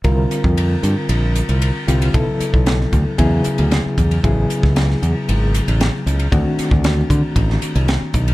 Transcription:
0.04 C2 D3 G3 C4 F4 A#4, kick, ride
0.31 hi-hat pedal, ride
0.44 F2, kick
0.57 ride
0.83 G2, hi-hat pedal, ride
1.09 A#1, ride
1.35 hi-hat pedal, ride
1.49 C2, ride
1.62 ride
1.88 C2 D3 G3 C4 F4 G4, hi-hat pedal, ride
2.02 ride
2.14 B1 C#3 F#3 B3 E4 A4, kick, ride
2.40 muted fingered electric bass stroke, hi-hat pedal, ride
2.53 B1, kick
2.66 snare, ride
2.81 snare
2.93 D2, kick, hi-hat pedal, ride
3.18 E2 C#3 F#3 B3 E4 G#4, kick, ride
3.44 muted fingered electric bass stroke, hi-hat pedal, ride
3.58 D2, ride
3.71 snare, ride
3.86 muted fingered electric bass stroke
3.98 E2, kick, hi-hat pedal, ride
4.11 ride
4.24 A1 C#3 F#3 B3 E4 G#4, kick, ride
4.50 hi-hat pedal, ride
4.63 C#2, kick, snare
4.76 snare, ride
4.90 snare
5.02 E2, hi-hat pedal, ride
5.29 G#1, ride
5.54 hi-hat pedal, ride
5.68 A1, ride
5.80 snare, ride
6.06 C#2, hi-hat pedal, ride
6.19 ride
6.32 D2 D#3 A3 C4 D4 F#4, kick, ride
6.59 muted fingered electric bass stroke, snare, hi-hat pedal, ride
6.71 D2, kick
6.84 snare, ride
7.10 D3, kick, hi-hat pedal, ride
7.36 A1, kick, ride
7.50 snare
7.62 muted fingered electric bass stroke, hi-hat pedal, ride
7.75 C2, ride
7.88 snare, ride
8.02 muted fingered electric bass stroke
8.14 B1, kick, hi-hat pedal, ride
8.28 ride

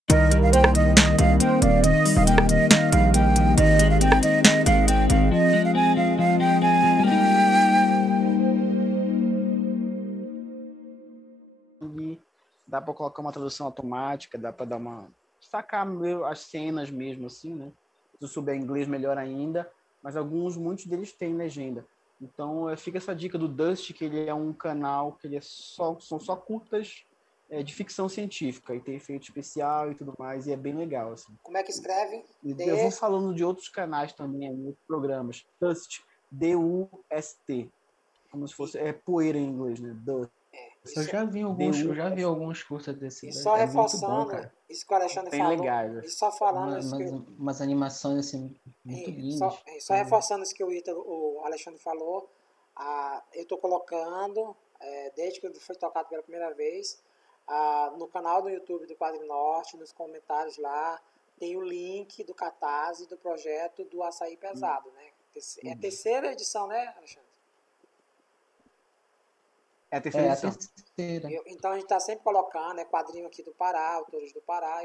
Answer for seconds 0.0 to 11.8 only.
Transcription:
0.10 C2 D#3 C4 A#4 D#5, closed hi-hat
0.31 G3, closed hi-hat
0.42 F5
0.53 A#3 C5 G5, closed hi-hat
0.64 cross-stick
0.74 D#3 D#5, closed hi-hat
0.97 D#3 D#5, snare, closed hi-hat
1.19 C2 G3 F5, closed hi-hat
1.40 A#3 C5 G5, closed hi-hat
1.62 D#1 D#3 D5 F5, closed hi-hat
1.83 D#3 A#3 G4 D#5, closed hi-hat
2.05 G3, open hi-hat
2.16 D#1 F5
2.27 A#3 G5, closed hi-hat
2.38 cross-stick
2.49 D#3 D#5, closed hi-hat
2.70 D#3 D#5 F5, snare, closed hi-hat
2.92 A#1 G3 F5, closed hi-hat
3.14 A#3 G5, closed hi-hat
3.36 D#3, closed hi-hat
3.57 G#1 D#3 C4 G#4 D#5, closed hi-hat
3.79 G#3, closed hi-hat
3.90 F5
4.01 C4 G5, closed hi-hat
4.12 cross-stick
4.23 D#3 D#5, closed hi-hat
4.44 D#3 D#5, snare, closed hi-hat
4.66 G#1 G#3 F5, closed hi-hat
4.88 C4 G5, closed hi-hat
5.10 G#1 D#3 F5, closed hi-hat
5.32 F3 G#3 F4 D#5
5.53 G#3
5.65 F5
5.75 C4 G#5
5.97 F3 F5
6.18 F3 F5
6.40 G#3 G5
6.62 C4 G#5
6.83 F3
6.99 G3 A#3
7.05 A#3 C4 D#4 C5 G5
7.11 D#4

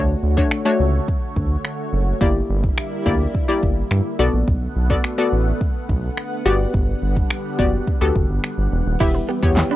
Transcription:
Already playing: D2 D3 A3 D4 F#4 C#5
0.23 D2
0.37 A3 D4 F#4 C#5, kick
0.51 finger snap
0.65 A3 D4 F#4 C#5
0.80 C#2
1.08 kick
1.36 D2, kick
1.65 finger snap
1.93 F#1
2.21 G1 G3 A#3 E4 G4 D5, kick
2.50 G1
2.64 kick
2.78 finger snap
3.06 D2 A#3 E4 G4 D5, kick
3.35 kick
3.48 A#3 E4 G4 D5
3.63 G1, kick
3.91 G2, finger snap
4.19 B1 A3 B3 F#4 A4 D5 F#5
4.33 A#1
4.48 B1, kick
4.76 B1
4.90 B3 F#4 A4 D5, kick
5.04 finger snap
5.18 B3 F#4 A4 D5
5.32 A1
5.61 kick
5.89 B1, kick
6.17 finger snap
6.45 G1 D3 G3 B3 F#4 G4 D5
6.74 G1, kick
7.02 G1
7.16 kick
7.30 finger snap
7.59 F#1 B3 F#4 G4 D5, kick
7.87 kick
8.01 D2 B3 F#4 G4 A4
8.15 F#1, kick
8.30 G1
8.44 finger snap
8.58 G1
8.72 E1
8.86 D#1
9.00 E1 E3 G3 B3 E4 G4 E5, kick, crash
9.14 B4, muted clean electric guitar stroke
9.29 B3 G4
9.43 E2 B3 E4 G4 C#5, kick
9.57 G4, snare, clap
9.71 D4 B5

